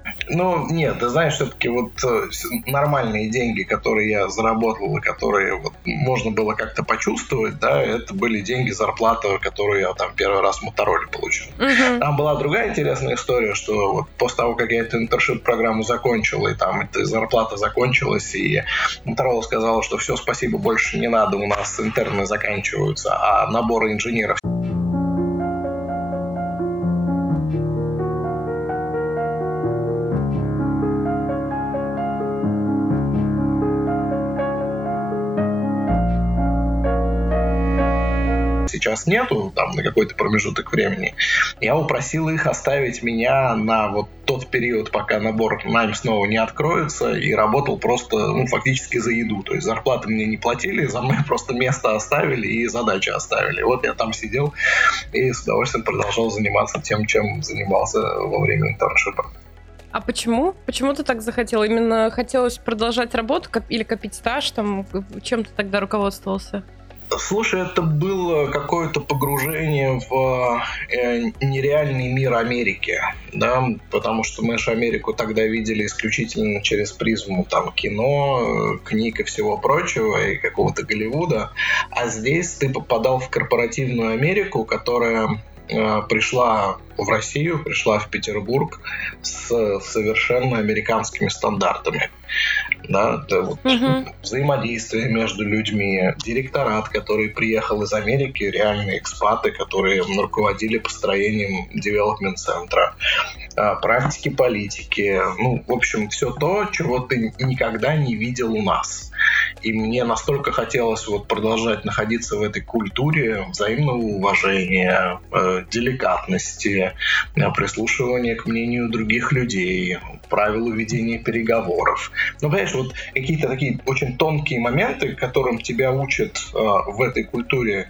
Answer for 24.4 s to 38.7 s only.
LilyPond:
<<
  \new Staff \with { instrumentName = "Grand piano" } { \time 6/8 \key bes \minor \tempo 4. = 42 << { r2. | r2. | r2. | r4. des''4 ees''8 |
f''4 des''8 ees''8 des''4 | } \\ { bes,,16 f,16 des'16 f'16 f''16 des''16 f''16 des''16 f''16 f'16 f,16 des'16 | ees,16 bes,16 bes16 ges'16 f''16 bes'16 ges''16 bes'16 f''16 ges'16 bes,16 bes16 | des,16 aes,16 des'16 aes'16 f''16 des''16 aes''16 des''16 f''16 aes'16 aes,16 des'16 | des,16 aes,16 des'16 aes'16 f''16 des''16 aes''16 des''16 f''16 aes'16 aes,16 des'16 |
bes,,8 <des' f''>8 <bes' f''>8 <bes' f''>8 <des' f''>8 <bes' f''>8 | } >> }
  \new Staff \with { instrumentName = "Cello" } { \time 6/8 \key bes \minor r2. | r2. | r2. | r2. |
r4. des'4. | }
  \new Staff \with { instrumentName = "Sub bass" } { \clef bass \time 6/8 \key bes \minor r2. | r2. | r2. | r2. |
bes,,2. | }
>>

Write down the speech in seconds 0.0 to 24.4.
Ну, нет, ты знаешь, все-таки вот э, нормальные деньги, которые я заработал, и которые вот можно было как-то почувствовать, да, это были деньги, зарплата, которую я там первый раз в Мотороле получил. Uh-huh. Там была другая интересная история, что вот после того, как я эту интершип-программу закончил, и там эта зарплата закончилась, и Моторола сказала, что все, спасибо, больше не надо, у нас интерны заканчиваются, а набора инженеров